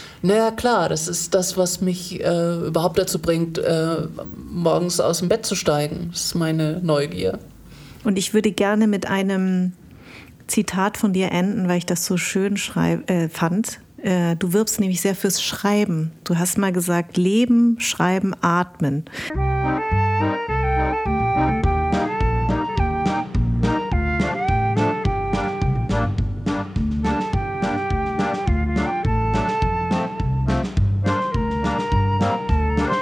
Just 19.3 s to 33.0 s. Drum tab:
SD |--------|--------|--o---oo|--o---o-|
BD |--------|--------|o---o---|o---o---|

SD |--o---o-|--oo--o-|--o-oooo|--oo-ooo|
BD |o---o---|o---o---|o---o---|o---o---|

SD |--o---oo|--o---oo|--oo-ooo|--o-o-oo|
BD |o---o---|o---o---|o---o---|o---o---|